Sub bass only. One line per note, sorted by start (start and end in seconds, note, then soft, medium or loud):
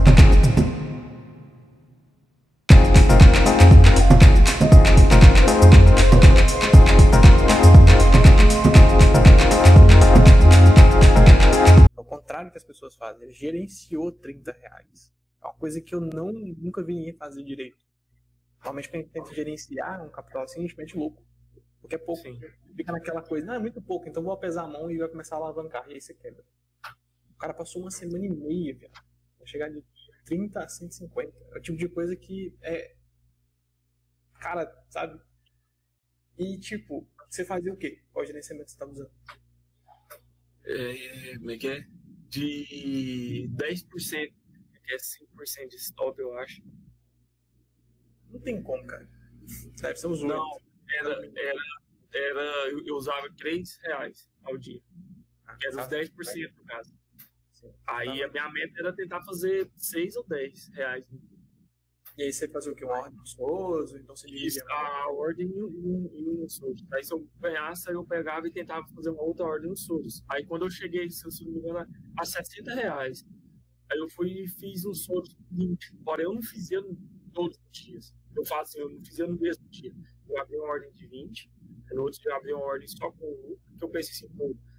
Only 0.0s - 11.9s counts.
0.00 0.24 F1 loud
0.32 0.39 F1 medium
2.70 3.01 F1 loud
3.09 3.39 F1 loud
3.60 3.89 F2 medium
3.97 4.27 F1 medium
4.36 4.42 F1 medium
4.72 5.02 F1 loud
5.11 5.41 F1 loud
5.62 5.91 F2 medium
5.98 6.28 F1 loud
6.37 6.44 F1 medium
6.74 7.04 F1 loud
7.13 7.42 F1 loud
7.63 7.93 F2 medium
8.00 8.30 F1 loud
8.39 8.46 F1 medium
8.75 9.06 F1 loud
9.14 9.44 F1 loud
9.65 10.03 F2 medium
10.02 10.42 F1 medium
10.41 10.70 F2 medium
10.77 11.07 F1 loud
11.16 11.46 F1 loud
11.67 11.87 F2 medium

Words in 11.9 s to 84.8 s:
Ao contrário do que as pessoas fazem. Ele gerenciou 30 reais. É uma coisa que eu não, nunca vi ninguém fazer direito. Normalmente quando a gente tenta gerenciar um capital assim, a gente mete louco. Porque é pouco. Sim. Fica naquela coisa, não, é muito pouco, então vou pesar a mão e vai começar a alavancar. E aí você quebra. O cara passou uma semana e meia, velho. Vai chegar de 30 a 150. É o tipo de coisa que é. Cara, sabe? E tipo, você fazia o quê? Qual gerenciamento você tá usando? É, como é que é? De 10%, que é 5% de stop, eu acho. Não tem como, cara. Deve ser os 8. Não, era, era, era, eu usava 3 reais ao dia. Ah, que era os 10% no caso. Aí tá. a minha meta era tentar fazer 6 ou 10 reais. E aí você fazia o que? Uma ordem no Souza? Então você Isso, a ordem em um Souza. Aí se eu ganhasse, aí eu pegava e tentava fazer uma outra ordem no Souza. Aí quando eu cheguei, se eu não me engano, a 60 reais, aí eu fui e fiz um Souza 20. Porém, eu não fazia todos os dias. Eu faço, eu não fazia no mesmo dia. Eu abri uma ordem de 20, no outro dia eu abri uma ordem só com um, que eu pensei assim, pô,